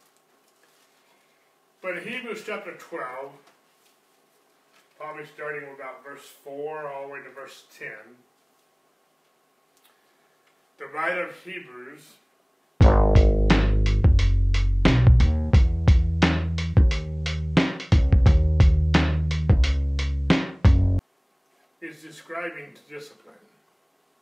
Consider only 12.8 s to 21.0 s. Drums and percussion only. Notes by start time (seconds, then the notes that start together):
12.81 kick, closed hi-hat
13.15 kick, closed hi-hat
13.50 finger snap, snare, closed hi-hat
13.86 closed hi-hat
14.04 kick
14.19 closed hi-hat
14.54 closed hi-hat
14.85 finger snap, snare, closed hi-hat
15.07 kick
15.20 closed hi-hat
15.53 kick, closed hi-hat
15.88 kick, closed hi-hat
16.22 finger snap, snare, closed hi-hat
16.58 closed hi-hat
16.77 kick
16.91 closed hi-hat
17.26 closed hi-hat
17.57 finger snap, snare, closed hi-hat
17.80 closed hi-hat
17.92 kick, closed hi-hat
18.13 kick
18.26 kick, closed hi-hat
18.60 kick, closed hi-hat
18.94 finger snap, snare, closed hi-hat
19.31 closed hi-hat
19.50 kick
19.64 closed hi-hat
19.99 closed hi-hat
20.30 finger snap, snare, closed hi-hat
20.65 kick, closed hi-hat